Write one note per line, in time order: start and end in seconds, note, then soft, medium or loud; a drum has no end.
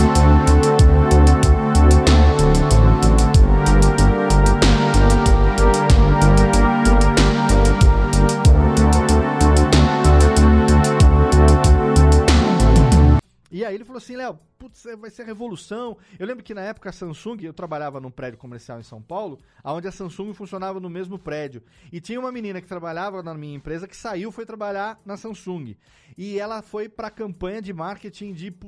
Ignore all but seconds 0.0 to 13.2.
0.00 8.41 D3 medium
0.00 3.30 A3 medium
0.00 3.30 C4 medium
0.00 3.30 F#4 medium
0.00 3.30 A4 loud
0.15 0.38 D2 loud
0.15 closed hi-hat medium
0.47 0.58 D2 medium
0.47 closed hi-hat medium
0.63 closed hi-hat medium
0.79 1.01 D2 loud
0.79 kick loud
0.79 closed hi-hat medium
1.11 1.33 D2 medium
1.11 closed hi-hat medium
1.27 closed hi-hat medium
1.43 1.54 D2 loud
1.43 kick medium
1.43 closed hi-hat medium
1.75 1.97 D2 loud
1.75 closed hi-hat medium
1.91 closed hi-hat medium
2.07 2.29 D2 medium
2.07 snare loud
2.07 closed hi-hat medium
2.39 2.61 D1 medium
2.39 closed hi-hat medium
2.55 closed hi-hat medium
2.71 2.93 A1 loud
2.71 closed hi-hat medium
3.02 3.25 A1 medium
3.02 closed hi-hat medium
3.18 closed hi-hat medium
3.34 3.57 G1 loud
3.34 8.41 G3 medium
3.34 8.41 A#3 medium
3.34 8.41 G4 medium
3.34 8.41 A#4 medium
3.34 kick loud
3.34 closed hi-hat medium
3.66 3.89 G1 medium
3.66 closed hi-hat medium
3.82 closed hi-hat medium
3.98 4.09 G1 loud
3.98 closed hi-hat medium
4.30 4.52 G1 loud
4.30 closed hi-hat medium
4.46 closed hi-hat medium
4.62 4.73 G1 medium
4.62 snare loud
4.62 closed hi-hat medium
4.94 5.16 G1 loud
4.94 closed hi-hat medium
5.10 closed hi-hat medium
5.26 5.48 G1 loud
5.26 kick medium
5.26 closed hi-hat medium
5.58 5.69 G1 medium
5.58 closed hi-hat medium
5.74 closed hi-hat medium
5.90 6.12 G1 loud
5.90 kick loud
5.90 snare medium
5.90 closed hi-hat medium
6.21 6.44 G1 medium
6.21 closed hi-hat medium
6.37 closed hi-hat medium
6.53 6.65 G1 loud
6.53 closed hi-hat medium
6.85 7.08 G1 loud
6.85 closed hi-hat medium
7.01 closed hi-hat medium
7.17 7.28 G1 medium
7.17 snare loud
7.17 closed hi-hat medium
7.49 7.72 G1 loud
7.49 closed hi-hat medium
7.65 closed hi-hat medium
7.81 8.04 G1 loud
7.81 kick loud
7.81 closed hi-hat medium
8.13 8.24 G1 medium
8.13 closed hi-hat medium
8.29 closed hi-hat medium
8.45 8.67 D2 loud
8.45 13.19 D3 medium
8.45 13.19 A3 medium
8.45 13.19 C4 medium
8.45 13.19 F#4 medium
8.45 13.19 A4 medium
8.45 kick loud
8.45 closed hi-hat medium
8.77 8.99 D2 medium
8.77 closed hi-hat medium
8.93 closed hi-hat medium
9.09 9.20 D2 loud
9.09 closed hi-hat medium
9.41 9.63 D2 loud
9.41 closed hi-hat medium
9.57 closed hi-hat medium
9.73 9.84 D2 medium
9.73 snare loud
9.73 closed hi-hat medium
10.04 10.27 D2 loud
10.04 closed hi-hat medium
10.21 closed hi-hat medium
10.37 10.59 D2 loud
10.37 closed hi-hat medium
10.68 10.80 D2 medium
10.68 closed hi-hat medium
10.84 closed hi-hat medium
11.00 11.23 D2 loud
11.00 kick loud
11.00 closed hi-hat medium
11.32 11.55 D2 medium
11.32 closed hi-hat medium
11.48 closed hi-hat medium
11.64 11.75 D2 loud
11.64 kick medium
11.64 closed hi-hat medium
11.96 12.18 D2 loud
11.96 closed hi-hat medium
12.12 closed hi-hat medium
12.28 12.39 D2 medium
12.28 snare loud
12.28 closed hi-hat medium
12.28 high tom medium
12.44 high tom medium
12.60 12.82 A1 medium
12.60 closed hi-hat medium
12.76 closed hi-hat medium
12.76 mid tom medium
12.92 13.14 D2 loud
12.92 closed hi-hat loud
12.92 mid tom medium